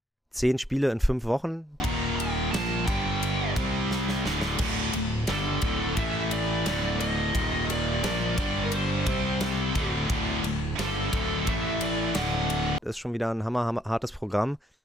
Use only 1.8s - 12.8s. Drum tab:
CC |----------------|x---------------|----------------|----------------|
RD |x-x-x-x-x-x-----|x-x-x-x-x-x-x-x-|x-x-x-x-x-x-x-x-|x-x-x-x-x-x-x-x-|
SD |----o-------oooo|----o-------o---|----o-------o---|----o-------o---|
BD |o-----o---o-----|o-----o-o-------|o-----o---o---o-|o-----o-o-------|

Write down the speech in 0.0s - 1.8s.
Zehn Spiele in fünf Wochen.